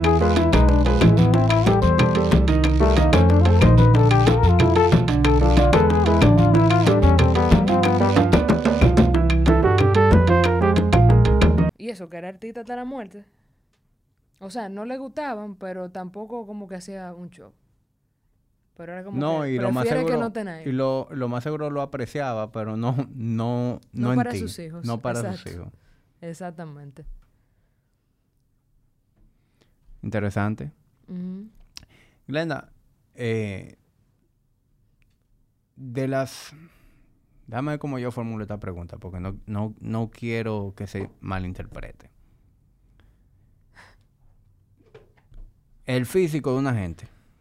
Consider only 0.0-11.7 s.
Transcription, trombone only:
\new Staff \with { instrumentName = "Trombone" } { \time 4/4 \key c \major \tempo 4 = 185 gis'8 f'8 e'8 ees'8 d'8 f8 gis8 b8 | c'8 e'8 g'8 c''4. r4 | r8 a8 bes8 des'8 \tuplet 3/2 { d'8 f'8 a'8 } c''8 b'8 | a'8 g'8 \tuplet 3/2 { a'8 bes'8 f'8 } e'8 a'8 r4 |
a'8 d'8 f'8 a'8 gis'8 e'8 d'8 f'8 | e'8 f'8 d'8 des'8 c'8 b8 bes8 c'8 | b8 g8 r2. | r1 |
r1 | }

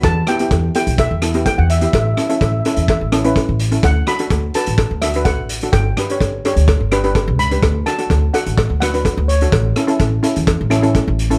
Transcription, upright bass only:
\new Staff \with { instrumentName = "Upright bass" } { \clef bass \time 4/4 \key d \major \tempo 4 = 126 e,8 r8 e,8 r16 b,,8 e,4 e,8. | a,,8 r8 a,,8 r16 e,8 a,,4 a,,8. | d,8 r8 d,8 r16 a,,8 d,4 a,,8. | g,,8 r8 g,,8 r16 d,8 g,,4 cis,8. |
d,8 r8 d,8 r16 a,,8 d,4 d,8. | a,,8 r8 a,,8 r16 e,8 a,,4 a,,8. | }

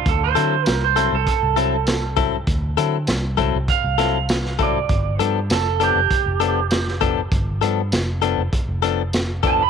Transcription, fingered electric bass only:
\new Staff \with { instrumentName = "Fingered electric bass" } { \clef bass \time 4/4 \key g \major \tempo 4 = 99 d,8 d8 c,8. c,16 r16 c,4.~ c,16 | d,8 d8 c,8. c,16 r16 c,4.~ c,16 | g,,8 g,8 f,,8. f,,16 r16 f,,4.~ f,,16 | g,,8 g,8 f,,8. f,,16 r16 f,,4.~ f,,16 | }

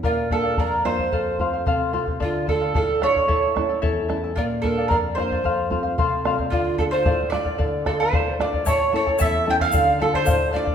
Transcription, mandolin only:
\new Staff \with { instrumentName = "Mandolin" } { \time 2/4 \key d \minor \tempo 4 = 111 f'8 a'8 bes'8 c''8~ | c''4 r4 | f'8 a'8 a'8 cis''8~ | cis''4 r4 |
f'8 a'8 bes'8 c''8~ | c''4 r4 | f'8 a'16 c''8. d''8~ | d''8 a'16 c''8. d''8 |
cis''8 cis''8 e''8 g''16 f''16~ | f''8 a'16 c''8. d''8 | }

